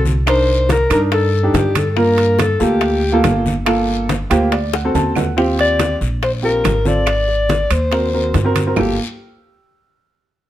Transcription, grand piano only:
Already playing: C4 F#4 A4
0.26 D4 D#4 A#4
0.90 D4 D#4 A#4
1.43 D4 D#4 G4
1.96 A#3 F4 A#4
2.60 A#3 F4 A4
3.12 A#3 F4 A4
3.66 A#3 F4 A4
4.30 A#3 F4 G4 C5
4.52 D5
4.74 F#5
4.84 C4 F#4 A4
4.95 A5
5.16 F#5
5.37 C4 F4 G4
6.42 C4 F4 G4
6.85 C4 F4 A4
7.91 C4 F#4 A#4
8.13 C4 F#4 A#4
8.44 C4 F#4 A#4
8.66 C4 F#4 A#4
8.77 A#3 F4 A4

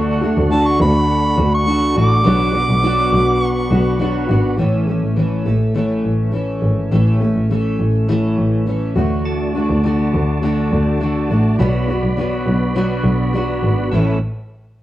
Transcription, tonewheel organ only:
Already playing: D4 F#4 A4 F#5
2.26 F#4 B4
9.26 F#4 A4 D5 A5
11.59 B4 B5
13.91 A3 A4 C#5 E5

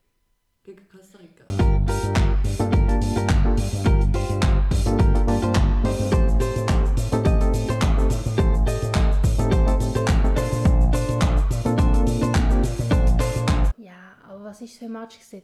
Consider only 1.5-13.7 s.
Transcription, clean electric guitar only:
1.59 F4 G4 A#4
1.88 F4 G4 A#4
2.72 F4 G4 A#4
3.16 F4 G4 A#4
3.44 muted clean electric guitar stroke
3.86 F4 G4 A#4
4.14 F4 G4 C5
4.99 F4 G4 A#4
5.42 F4 G4 C5
5.71 muted clean electric guitar stroke
6.12 G4 A4 C5
6.40 G4 A4 C5
7.25 G4 A4 D#5
7.69 G4 A4 C5
7.97 muted clean electric guitar stroke
8.38 G4 A4 C5
8.66 G4 A4 D#5
9.51 G4 A4 C5
9.95 G4 A4 C5
10.24 muted clean electric guitar stroke
10.36 D4 A4 C5
10.93 D4 A4 C5
11.78 D4 A4 C5
12.21 D4 A4 C5
12.49 muted clean electric guitar stroke
12.91 D4 A4 C5
13.19 D4 A4 C5

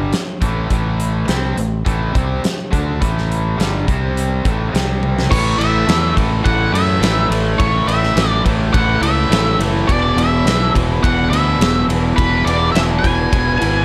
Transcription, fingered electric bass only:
Already playing: G1
0.13 muted fingered electric bass stroke
0.42 A1
0.70 A1
1.28 C2
1.58 A1
1.86 A1
2.15 C2
2.45 muted fingered electric bass stroke
2.73 D2
3.01 A1
3.59 G1
3.88 C2
4.45 A1
4.74 C2
5.32 A1
5.59 A1
5.88 E2
6.17 A1
6.46 A1
6.73 F#2
7.01 A1
7.30 A1
7.60 A1
7.86 A1
8.16 A1
8.45 A1
8.74 A1
9.01 C#2
9.30 A1
9.59 F#1
9.89 E1
10.16 E1
10.44 B1
10.75 E1
11.04 E1
11.31 D2
11.59 E1
11.88 E1
12.18 E1
12.46 E1
12.75 E1
13.04 E1
13.33 E1
13.62 G#1

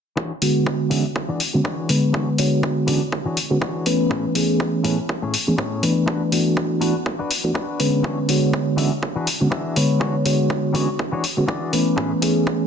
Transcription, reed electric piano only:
0.42 D3 G#3 B3 F#4
0.91 D3 G#3 B3 C#4 F#4
1.54 D3 G#3 B3 C#4 F#4
1.89 D3 G#3 B3 B4
2.38 D3 G#3 B3 F#4 C#5
2.88 D3 G#3 B3 C#4 F#4
3.50 D3 G#3 B3 C#4 F#4
3.86 E3 A3 B3 C#4 B4
4.35 E3 A3 B3 C#4 G#4
4.84 E3 A3 B3 C#4 G#4
5.47 E3 A3 B3 C#4 G#4
5.83 E3 A3 B3 D4 B4
6.32 E3 A3 B3 D4 F#4
6.81 E3 A3 B3 D4 F#4
7.44 E3 A3 B3 D4 F#4
7.79 D3 G#3 B3 C#4 B4
8.29 D3 G#3 B3 F#4 C#5
8.78 D3 G#3 B3 C#4 F#4
9.40 D3 G#3 B3 C#4 F#4
9.76 D3 G#3 B3 B4 C#5
10.25 D3 G#3 B3 F#4 C#5
10.74 D3 G#3 B3 C#4 F#4
11.37 D3 G#3 B3 C#4 F#4
11.73 E3 A3 B3 C#4 B4
12.22 E3 A3 B3 C#4 G#4

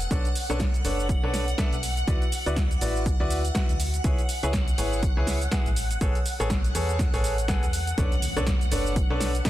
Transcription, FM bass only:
0.11 B1
0.50 B1
0.85 F#1
1.23 B1
1.73 B1
2.08 D2
2.46 D2
2.81 A1
3.20 D2
3.69 D2
4.04 C#2
4.43 C#2
4.78 G#1
5.17 C#2
5.66 A1
6.01 A1
6.40 A1
6.75 E2
7.14 A1
7.63 E2
7.98 B1
8.37 B1
8.72 F#1
9.10 B1

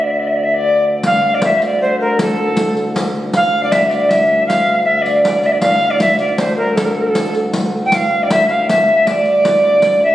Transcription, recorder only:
0.03 D5
0.10 E5
0.19 D5
0.27 E5
0.35 D5
0.43 E5
0.54 D5
1.05 F5
1.34 D5
1.44 E5
1.62 D5
1.81 C5
2.00 A#4
2.20 A4
3.36 F5
3.63 D5
3.71 E5
3.90 D5
4.09 E5
4.46 F5
4.84 E5
5.02 D5
5.22 D5
5.41 D5
5.46 E5
5.51 D5
5.60 F5
5.90 D5
6.00 E5
6.19 D5
6.38 C5
6.56 A#4
6.75 A4
6.84 A#4
6.92 A4
7.01 A#4
7.08 A4
7.85 G5
7.94 F5
8.23 D5
8.31 E5
8.49 F5
8.69 E5
9.06 D5
10.03 E5

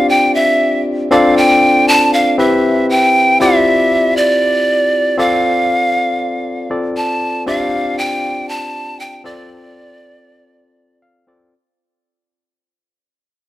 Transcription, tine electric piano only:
Already playing: C4 D4 F4 G4 D5
1.11 C4 D4 F4 A4 D5
2.38 C4 E4 G4 B4 E5
3.40 C4 E4 F4 G4 D5
5.17 C4 F4 A4 D5
6.70 C4 F4 A4 D5
7.46 C4 D4 F4 G4 D5
9.24 C4 F4 A4 D5
11.02 F5
11.27 C4 F4 A4 D5

